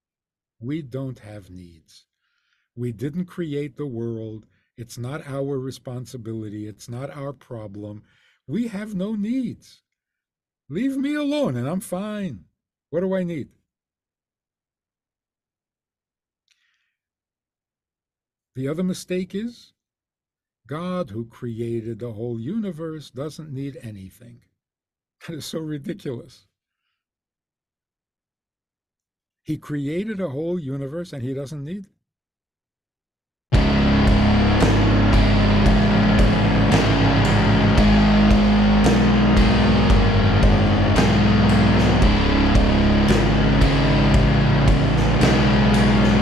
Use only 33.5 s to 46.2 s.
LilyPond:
<<
  \new Staff \with { instrumentName = "Distorted electric guitar" } { \clef bass \time 4/4 \key cis \minor \tempo 4 = 56 <cis, gis, cis gis e'>4. <cis, gis, cis gis e'>4. <cis, gis, cis gis e'>4 | <gis, dis gis b dis' gis'>4. <gis, dis gis b dis' gis'>4. <gis, dis gis b dis' gis'>4 | <cis, gis, cis gis e'>4. <cis, gis, cis gis e'>4. <cis, gis, cis gis e'>4 | }
  \new Staff \with { instrumentName = "Distorted electric guitar" } { \clef bass \time 4/4 \key cis \minor <cis, gis, cis>2~ <cis, gis, cis>8 <cis, gis, cis>8 <cis, gis, cis>4 | <gis, dis gis>2~ <gis, dis gis>8 <gis, dis gis>8 <gis, dis gis>4 | <cis, gis, cis>2~ <cis, gis, cis>8 <cis, gis, cis>8 <cis, gis, cis>4 | }
  \new Staff \with { instrumentName = "Distorted electric guitar" } { \clef bass \time 4/4 \key cis \minor <cis, gis, cis>1 | <gis, dis gis>1 | <cis, gis, cis>1 | }
  \new Staff \with { instrumentName = "Fingered electric bass" } { \clef bass \time 4/4 \key cis \minor cis,,4 gis,,4 a,,4 a,,4 | gis,,4 b,,4 fis,,4 b,,4 | cis,,4 gis,,4 a,,4 b,,4 | }
  \new DrumStaff \with { instrumentName = "Drums" } \drummode { \time 4/4 <bd cymr>8 <bd cymr>8 <cymr sn>8 <bd cymr>8 <bd cymr>8 <bd cymr>8 <cymr sn>8 cymr8 | <bd cymr>8 <bd cymr>8 <cymr sn>8 <bd cymr>8 <bd cymr>8 <bd cymr>8 <cymr sn>8 cymr16 sn16 | <bd cymr>8 <bd cymr>8 <cymr sn>8 <bd cymr>8 <bd cymr>8 <bd cymr>16 sn16 <cymr sn>8 cymr16 sn16 | }
>>